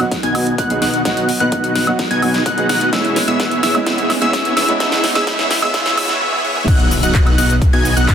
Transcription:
Already playing: riser
0.00 F#3 B3 D#4 F#4
0.11 kick, snare, closed hi-hat
0.23 B3 D#4 F#4 D#5 G#5 G#6, closed hi-hat
0.34 F#3 B3 D#4 F#4, open hi-hat, high woodblock
0.47 closed hi-hat
0.58 B3 D#4 F#4 D#5 F#5 F#6, kick, closed hi-hat
0.70 F#3 B3 D#4 G#4, closed hi-hat
0.82 B3 D#4 F#4 D#5 F#5 F#6, snare, open hi-hat
0.94 closed hi-hat
1.05 F#3 B3 D#4 F#4 D#5 F#5 F#6, kick, snare, closed hi-hat
1.17 closed hi-hat
1.29 open hi-hat
1.40 F#3 B3 D#4 F#4 B4 D#5 F#5 F#6, closed hi-hat
1.52 kick, closed hi-hat
1.64 closed hi-hat
1.75 B3 D#4 F#4 D#5 F#5 F#6, snare, open hi-hat
1.87 F#3 B3 D#4 F#4, closed hi-hat, high woodblock
1.99 kick, snare, closed hi-hat
2.11 B3 D#4 F#4 D#5 G#5 G#6, closed hi-hat
2.22 F#3 B3 D#4 F#4, open hi-hat, high woodblock
2.34 snare, closed hi-hat
2.46 B3 D#4 F#4 D#5 F#5 F#6, kick, closed hi-hat
2.57 F#3 B3 D#4 G#4, closed hi-hat
2.69 B3 D#4 F#4 D#5 F#5 F#6, snare, open hi-hat
2.81 closed hi-hat
2.92 G#3 B3 C#4 E4 G#4 C#5 E5 E6, kick, snare, closed hi-hat
3.05 closed hi-hat
3.16 snare, open hi-hat
3.27 G#3 B3 C#4 E4 G#4 C#5 E5 E6, closed hi-hat
3.40 kick, snare, closed hi-hat
3.51 closed hi-hat
3.63 B3 E4 G#4 C#5 E5 E6, snare, open hi-hat
3.74 G#3 B3 C#4 E4, closed hi-hat, high woodblock
3.86 G#3 B3 C#4 E4 G#4 C#5 E5 E6, kick, snare, closed hi-hat
3.98 closed hi-hat
4.10 snare, open hi-hat, high woodblock
4.21 G#3 B3 C#4 E4 G#4 C#5 E5 E6, closed hi-hat
4.33 kick, snare, closed hi-hat
4.45 closed hi-hat
4.57 B3 E4 G#4 C#5 E5 E6, snare, open hi-hat
4.68 G#3 B3 C#4 E4, closed hi-hat
4.80 G#3 B3 C#4 E4 G#4 C#5 E5 E6, kick, snare, closed hi-hat
4.92 snare, closed hi-hat
5.04 snare, open hi-hat
5.15 G#3 B3 C#4 E4 G#4 C#5 E5 E6, snare, closed hi-hat
5.26 G#3 B3 C#4 E4 C#5 E5 E6, kick, snare, closed hi-hat
5.39 snare, closed hi-hat
5.51 snare, open hi-hat
5.62 G#3 B3 C#4 E4 G#4 C#5 E5 E6, snare, high woodblock
5.73 G#3 B3 C#4 E4 G#4 C#5 E5 E6, kick, snare, closed hi-hat
5.86 snare, closed hi-hat
5.97 G#3 B3 C#4 E4 G#4 C#5 E5 E6, snare, open hi-hat, high woodblock
6.09 snare, closed hi-hat
6.21 B3 E4 G#4 C#5 E5, high tom
6.33 high tom
6.44 B3 E4 G#4 C#5 E5
6.56 mid tom
6.68 B1 B3 D#4 F#4 F#5 F#6, kick, closed hi-hat, crash, ride, impact, shaker
6.80 closed hi-hat
6.91 open hi-hat, shaker
7.03 B1 B3 D#4 F#4 D#5 F#5 F#6, closed hi-hat, shaker
7.15 kick, clap, closed hi-hat, ride, shaker
7.27 closed hi-hat, high woodblock
7.38 B1 B3 D#4 F#4 D#5 F#5 F#6, open hi-hat, shaker
7.50 closed hi-hat, shaker
7.62 kick, closed hi-hat, ride, shaker
7.73 B1 B3 D#4 F#4 D#5 G#5 G#6, closed hi-hat
7.85 open hi-hat, shaker
7.97 B1 B3 D#4 F#4 D#5 F#5 F#6, closed hi-hat, shaker
8.08 kick, clap, closed hi-hat, ride, high woodblock, shaker

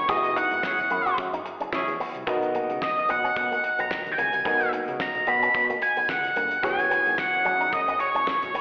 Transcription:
0.08 F#1 B3 E4 F#4 G#4 D#5, kick, closed hi-hat
0.16 E5
0.24 muted clean electric guitar stroke, closed hi-hat
0.36 D#4 F#5, closed hi-hat
0.51 G#1, closed hi-hat
0.63 C#4 E4 G#4 F#5, muted clean electric guitar stroke, kick, snare
0.78 F#1, closed hi-hat
0.90 F#2 E4, closed hi-hat
1.06 F#4, closed hi-hat
1.18 F#2, kick, closed hi-hat
1.33 D#4, closed hi-hat
1.46 muted clean electric guitar stroke, closed hi-hat
1.60 F#1 C#4, closed hi-hat
1.73 F#2 C#4 E4 G#4, kick, snare
1.88 E2, closed hi-hat
2.00 B3, open hi-hat
2.15 C2, closed hi-hat
2.27 B1 B3 D#4 F#4 A#4 D#5, kick, closed hi-hat
2.42 muted clean electric guitar stroke, closed hi-hat
2.55 A#3, closed hi-hat
2.70 C#2, closed hi-hat
2.82 D#5, muted clean electric guitar stroke, kick, snare
2.97 B1, closed hi-hat
3.09 B2 B3 F#5, closed hi-hat
3.24 C#4, closed hi-hat
3.36 B2 F#5, kick, closed hi-hat
3.52 A#3, closed hi-hat
3.64 muted clean electric guitar stroke, closed hi-hat
3.79 B1 B3 A#5, closed hi-hat
3.91 kick, snare
4.06 D#2, closed hi-hat
4.12 G5
4.18 C#2 A#3 G#5, closed hi-hat
4.33 C2, closed hi-hat
4.45 B1 B3 D#4 F#4 A#4 D#5, kick, closed hi-hat
4.61 muted clean electric guitar stroke, closed hi-hat
4.73 A#3, closed hi-hat
4.88 C#2, closed hi-hat
5.00 A#5, muted clean electric guitar stroke, kick, snare
5.15 B1, closed hi-hat
5.27 B2 B3 B5, closed hi-hat
5.43 C#4, closed hi-hat
5.54 B2 B5, kick, closed hi-hat
5.70 A#3, closed hi-hat
5.82 G#5, muted clean electric guitar stroke, closed hi-hat
5.97 B1 B3, closed hi-hat
6.09 C#2 F#5, kick, snare
6.24 closed hi-hat
6.36 G1 A#3, closed hi-hat
6.51 closed hi-hat
6.63 F#1 B3 E4 F#4 G#4 C#5 G#5, kick, closed hi-hat
6.79 muted clean electric guitar stroke, closed hi-hat
6.91 B3, closed hi-hat
7.06 G#1, closed hi-hat
7.18 F#5, muted clean electric guitar stroke, kick, snare
7.33 F#1, closed hi-hat
7.45 F#2 C#4, closed hi-hat
7.61 D#4, closed hi-hat
7.72 F#2 D#5, kick, closed hi-hat
7.88 B3, closed hi-hat
8.00 C#5, muted clean electric guitar stroke, closed hi-hat
8.15 F#1 C#4, closed hi-hat
8.27 kick, snare
8.42 B1, closed hi-hat
8.54 G#1 B3, closed hi-hat

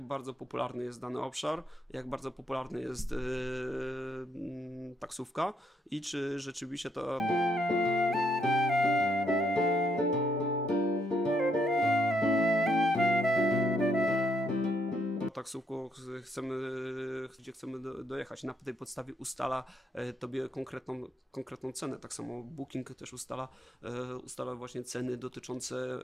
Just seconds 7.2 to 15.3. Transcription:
Already playing: G5
7.28 F3 A3 C4 F4
7.57 F5
7.69 A3 C4 F4
7.85 C3
8.13 A3 C4 F4 A5
8.42 C3 C4 D4 G4 G5
8.69 F5
8.83 C4 D4 G4
9.00 G2
9.26 C4 D4 G4 E5
9.40 F5
9.56 F3 C4 D4 A4
9.97 C4 D4 A4
10.13 C3
10.40 C4 D4 A4
10.68 G3 D4 F4 A#4
11.10 D4 F4 A#4
11.25 D3 D5
11.40 C5
11.53 D4 F4 A#4 D5
11.67 F5
11.82 A2 A3 C#4 E4
12.11 E5
12.22 A3 C#4 E4
12.37 E3
12.66 A3 C#4 E4 G5
12.94 B2 G3 D4 F4 F5
13.23 E5
13.36 G3 D4 F4
13.51 B2
13.78 G3 D4 F4 D5
13.93 E5
14.07 C3 G3 C4 E4
14.49 G3 C4 E4
14.64 G3
14.92 G3 C4 E4
15.20 C3 G3 C4 E4

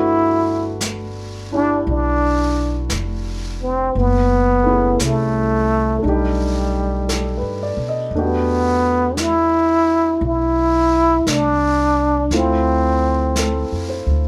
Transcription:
Already playing: G1 A3 D4 E4 F#4 B4 D5
0.81 brush sweep, snare, hi-hat pedal
1.52 D4 E4 G4
1.86 B1 D4, brush sweep
2.90 F1, brush sweep, snare, hi-hat pedal
3.62 C4
3.95 F#1 B3, brush sweep
4.63 A3 C#4 E4
4.69 G#4
4.99 C2, brush sweep, snare, hi-hat pedal
5.04 A3
5.99 A3 D4
6.04 B1 G3 D#4, brush sweep
6.09 G4
7.09 A4, brush sweep, snare, hi-hat pedal
7.37 B4
7.42 G2
7.63 D5
7.77 B2
7.89 D#5
8.11 E2 A3, brush sweep
8.15 B3 D4 F#4 G4
9.17 E4, brush sweep, snare, hi-hat pedal
10.21 B1, brush sweep
10.25 E4
11.27 C2 D4, brush sweep, snare, hi-hat pedal
12.30 D2 A3 C4 E4 F4, brush sweep, snare
13.36 A4, brush sweep, snare, hi-hat pedal
13.72 F2
13.89 C5
14.06 D2

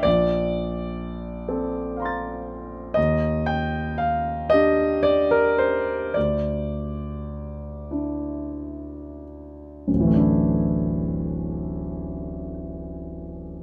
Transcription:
0.03 A#1 D5
1.48 C4 A4
1.97 F5 A#5
2.02 C6 A6
2.94 D#2 D#5
3.46 G5
3.98 F5
4.50 D4 G4 D#5
5.03 D5
5.31 A#4
5.58 C5
6.14 D2 D5
7.91 D4 E4
9.88 D1
9.94 A1
10.00 E3
10.07 A3
10.14 D4
10.20 E4

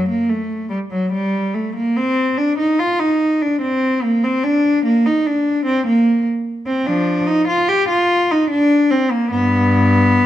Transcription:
0.09 A#3
0.29 A3
0.70 G3
0.91 F#3
1.12 G3
1.54 A3
1.75 A#3
1.97 C4
2.37 D4
2.58 D#4
2.79 F4
2.99 D#4
3.41 D4
3.61 C4
4.03 A#3
4.24 C4
4.43 D4
4.85 A#3
5.06 D#4
5.26 D4
5.65 C4
5.86 A#3
6.66 C4
6.86 F3 D4
7.27 D#4
7.48 F4
7.69 G4
7.88 F4
8.31 D#4
8.50 D4
8.91 C4
9.11 A#3
9.31 G2 B3

